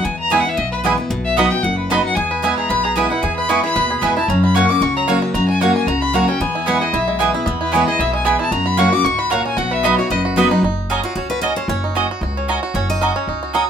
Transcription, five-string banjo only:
0.32 B3 E4 G#4
0.85 B3 E4 G#4
1.39 B3 D#4 F#4
1.92 B3 D#4 F#4
2.17 G#4
2.31 B4
2.44 E4
2.58 G#4
2.71 B4
2.85 G#4
2.97 B4
3.12 E4
3.24 G#4
3.38 B4
3.49 E4
3.64 G#4
3.76 B4
3.90 G#4
4.02 B4
4.17 E4
4.30 C#4
4.44 F#4
4.56 C#4
4.70 F#4
4.83 F#4
4.97 F#3
5.08 F#4
5.22 F#4
5.34 F#4
5.49 F#4
5.61 F#4
5.76 F#4
5.88 F#4
6.02 F#4
6.14 F#4
6.29 C#4
6.41 B3
6.55 E4
6.67 B3
6.81 G#4
6.93 E4
7.08 G#3
7.20 G#4
7.34 E4
7.46 B3
7.61 E4
7.73 B3
7.88 G#4
8.00 E4
8.13 G#3
8.25 G#4
8.39 E4
8.52 F#4
8.66 F#4
8.79 F#4
8.93 F#4
9.05 F#4
9.19 F#4
9.31 F#4
9.46 C#4
9.57 F#4
9.71 B4
9.84 D#4
9.99 F#4
10.11 B4
10.25 F#4
10.37 B4
10.51 D#4
10.64 D#4
10.91 C#4
11.05 F#4
11.17 C#4
11.31 F#4
11.43 F#4
11.57 C#4
11.69 C#4
11.84 D#4
11.97 F#4
12.11 F#4
12.23 F#4
12.37 C#4
12.49 F#4
12.63 F#4
12.76 C#4
12.90 D#4
13.02 F#4
13.16 C#4
13.29 D#4
13.43 F#4
13.55 F#4

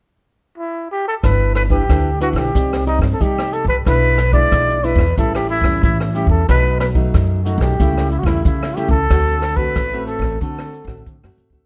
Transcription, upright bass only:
1.23 G1
1.89 D2
2.33 B1
2.55 C2
2.99 G2
3.21 C3
3.65 C2
3.86 B1
4.52 B1
4.95 E2
5.18 A1
5.61 E2
5.83 A2
6.27 E2
6.49 B1
7.14 F#2
7.58 B1
7.80 C#2
8.23 E2
8.45 C#3
8.89 C#2
9.10 D2
9.76 A1
10.19 A1
10.41 D3
10.85 A1
11.06 D3
11.24 F#2
11.37 E2
11.50 D2

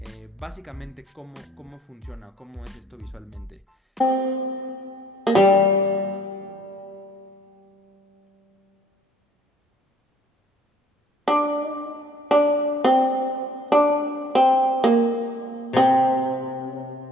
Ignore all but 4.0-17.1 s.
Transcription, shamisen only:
Already playing: C4
5.27 A#3
5.35 G3
11.28 D4
12.31 D4
12.84 C4
13.72 D4
14.35 C4
14.84 A#3
15.77 C4
16.66 C#4
16.90 C4

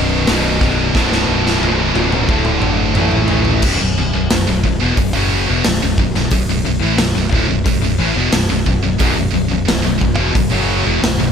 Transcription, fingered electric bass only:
Already playing: B0
0.29 B0
0.95 B0
1.29 B0
1.61 B0
1.96 C#1
2.28 D1
2.62 G#1
2.95 A1
3.30 A1
3.62 B0
3.81 B0
3.98 B0
4.14 B0
4.32 B0
4.48 B0
4.64 B0
4.83 E1
4.97 B0
5.16 F#1
5.50 E1
5.66 B0
5.82 B0
5.98 B0
6.17 B0
6.32 B0
6.50 B0
6.67 B0
6.83 A1
6.99 B0
7.16 B0
7.32 D1
7.50 B0
7.66 B0
7.82 B0
8.00 A1
8.17 E1
8.33 B0
8.50 B0
8.67 B0
8.85 B0
9.00 B0
9.18 B0
9.33 B0
9.50 B0
9.69 B0
9.85 B0
10.02 B0
10.19 E1
10.35 B0
10.53 F#1
10.87 E1
11.03 B0
11.20 B0

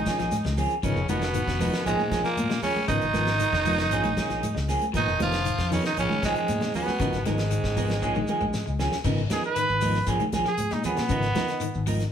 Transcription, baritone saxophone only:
Already playing: D#3
0.84 C#3
1.09 B2
1.85 G#2
2.24 A#2
2.62 C#3
2.88 D#3
4.99 D#3
5.23 F3
5.74 C#3
5.87 D#3
6.00 C#3
6.26 G#2
6.76 B2
7.28 G#2

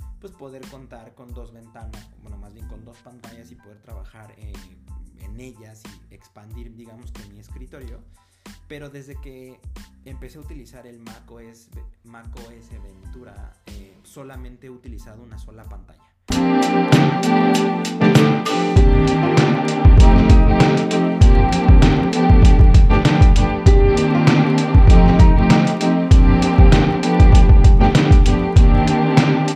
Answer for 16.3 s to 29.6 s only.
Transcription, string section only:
16.30 F3 A#3 C4 D4 G4
17.22 F3 A3 B3 D4 G4
17.99 F3 A3 B3 D4 G4
18.14 F3 A3 B3 D4 G4
18.46 F3 A3 B3 D4 G4
18.77 D#3 A#3 C4 D4 G4
19.98 F3 A3 C4 D#4 G4
20.46 F3 A3 C4 D#4 G4
20.90 F3 A3 C4 D#4 G4
21.20 F3 A#3 C4 D4 G4
22.12 F3 A3 B3 D4 G4
22.89 F3 A3 B3 D4 G4
23.04 F3 A3 B3 D4 G4
23.35 F3 A3 B3 D4 G4
23.66 D#3 A#3 C4 D4 G4
24.88 F3 A3 C4 D#4 G4
25.36 F3 A3 C4 D#4 G4
25.80 F3 A3 C4 D#4 G4
26.10 F3 A#3 C4 D4 G4
27.02 F3 A3 B3 D4 G4
27.79 F3 A3 B3 D4 G4
27.94 F3 A3 B3 D4 G4
28.26 F3 A3 B3 D4 G4
28.56 D#3 A#3 C4 D4 G4

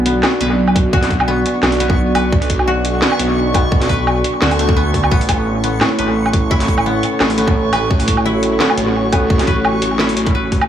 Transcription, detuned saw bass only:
Already playing: B1
0.41 B1
1.63 B1
2.15 B1
2.32 B1
3.20 B1
4.42 D2
5.11 A1
5.99 A1
7.21 A1
7.73 A1
7.91 A1
8.78 A1
9.82 A1
10.34 A1

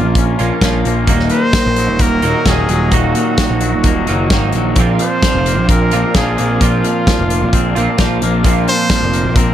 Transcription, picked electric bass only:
0.04 A#1
0.40 A#1
0.61 A#1
0.86 A#1
1.08 D#1
1.66 A#1
1.90 D#1
2.23 D#1
2.46 D#1
2.69 D#1
2.92 D#1
3.50 A#1
3.75 D#1
4.09 F#1
4.30 G#1
4.55 A#1
4.77 A#1
5.35 F1
5.60 A#1
5.94 A#1
6.15 A#1
6.40 A#1
6.61 A#1
7.19 F1
7.43 A#1
7.77 A#1
7.99 A#1
8.23 A#1
8.45 A#1
9.03 F1
9.24 A#1

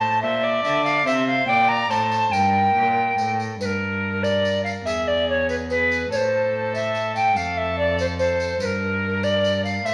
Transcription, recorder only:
Already playing: A5
0.22 E5
0.64 E5
0.85 F5
1.06 E5
1.28 F5
1.47 G5
1.69 A#5
1.90 A5
2.32 G5
3.61 B4
3.65 A#4
4.23 D5
4.64 F5
4.85 E5
5.08 D5
5.29 C#5
5.49 B4
5.71 B4
6.12 C5 C#5
6.75 E5
7.16 G5
7.37 F5
7.58 E5
7.79 D5
8.00 C5
8.19 C5
8.61 B4
8.66 A#4
9.24 D5
9.65 F5
9.85 E5

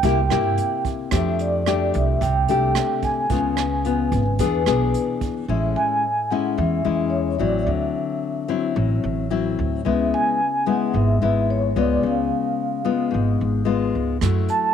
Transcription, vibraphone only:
Already playing: G5
1.16 E5
1.41 D5
1.95 E5
2.22 G5
3.04 G#5
5.50 E5
5.76 G#5
6.31 F#5
6.58 E5
7.10 C#5
7.39 D5
7.67 E5
9.86 E5
10.14 G#5
10.69 F#5
10.96 E5
11.50 C#5
11.78 D5
12.07 F5
14.50 A5

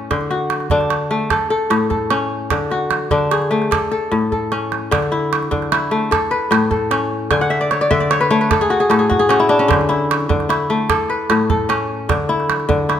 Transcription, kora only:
Already playing: A2 A3 C#4 A4
0.11 D3
0.30 F#4
0.71 D3 D4
1.11 A3
1.31 A4
1.50 A4
1.70 A2
1.90 A4
2.11 C#4
2.51 D3
2.71 F#4
3.11 D3 D4
3.31 G#4
3.51 A3
3.71 A4
3.92 A4
4.12 A2
4.32 A4
4.52 C#4
4.91 D3
5.12 E4
5.51 D3
5.72 E4
5.91 A3
6.11 A4
6.31 B4
6.51 A2
6.71 A4
6.91 C#4
7.31 D3 G#5
7.41 F#5
7.50 E5
7.61 D5
7.71 C#5
7.81 D5
7.91 D3 E5
8.00 D5
8.11 C#5
8.21 B4
8.31 A3 C#5
8.41 B4
8.51 A4
8.61 G#4
8.70 F#4
8.80 G#4
8.90 A2 A4
8.99 G#4
9.10 F#4
9.19 G#4
9.29 C#4 F#4
9.40 E4
9.49 D4
9.59 C#4
9.68 D3
9.89 E4
10.29 D3
10.49 E4
10.70 A3
10.90 A4
11.10 B4
11.30 A2
11.50 A4
11.69 C#4
12.09 D3
12.29 E4
12.69 D3
12.89 E4

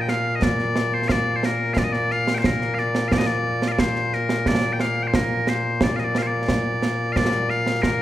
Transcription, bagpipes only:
Already playing: A#2 A#3
0.01 G5
0.09 F5
0.35 D#5
0.43 D5
0.94 C5
1.08 D5 F5
1.36 C5
1.45 A#4
1.74 F5
1.78 D5
1.84 D#5
1.92 D5
2.12 F5
2.35 C5 G5
2.46 A#4
2.74 F5
2.79 D5
3.08 F5
3.12 D5
3.18 D#5
3.26 D5
3.68 F5
3.72 D5
3.79 C5
4.14 A#4
4.47 D5
4.73 G5
4.81 F5
5.03 G5
5.07 C5
5.15 A#4
5.49 C5
5.83 D5
5.96 D#5 F5
6.04 D5
6.18 F5
6.22 C5
6.27 D5
7.12 F5
7.16 D5
7.50 F5
7.82 A#4

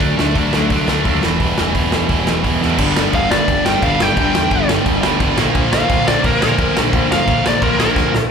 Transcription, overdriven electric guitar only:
0.00 D3 A3 D4
0.17 D3 A3 D4
0.36 D3 A3 D4
0.53 D3 A3 D4
0.72 D3 A3 D4
0.88 D3 A3 D4
1.06 D3 A3 D4
1.23 E2 B2 E3
1.40 E2 B2 E3
1.57 E2 B2 E3
1.74 E2 B2 E3
1.92 E2 B2 E3
2.09 E2 B2 E3
2.25 E2 B2 E3
2.43 E2 B2 E3
2.61 E2 B2 E3
2.77 G2 D3 G3
3.64 G2 D3 G3
3.81 G2 D3 G3
4.17 G2 D3 G3
5.02 G2 D3 G3
5.19 G2 D3 G3
5.37 A#2 F3 A#3
6.23 A#2 F3 A#3
6.42 A#2 F3 A#3
6.75 A#2 F3 A#3
7.62 A#2 F3 A#3
7.79 A#2 F3 A#3

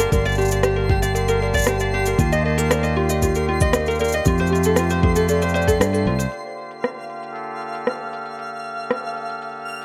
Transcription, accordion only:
Already playing: D3 A#3 G4 A5
2.19 D#3
2.60 F4
4.24 C3
4.35 A3
6.33 D3
6.39 A#3
7.31 A4

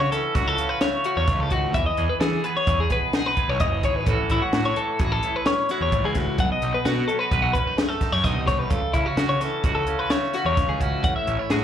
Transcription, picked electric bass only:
0.35 C#2
1.17 E2
1.28 C#2
1.39 C#2
1.74 E2
1.97 E2
2.21 E3
2.67 E2
3.49 B1
3.60 F#1
3.84 G#1
4.07 A1
4.30 A1
4.53 A2
5.00 A1
5.81 E2
5.92 A1
6.04 C#2
6.39 B1
6.62 B1
6.85 B2
7.32 B1
8.13 F#2
8.24 B1
8.36 C2
8.71 C#2
8.94 C#2
9.17 C#3
9.64 C#2
10.45 E2
10.57 C#2
10.68 C#2
11.04 A1
11.27 A1
11.50 A2

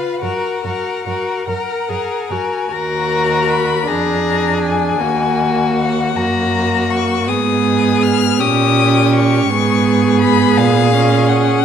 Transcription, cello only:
0.23 F#2
0.64 F#2
1.06 F#2
1.47 F#2
1.89 F#2
2.30 F#2
2.71 D#2
3.87 F2
5.00 D#2
6.16 F#2
7.28 G#2
8.38 A#2
9.49 G#2
10.58 A#2

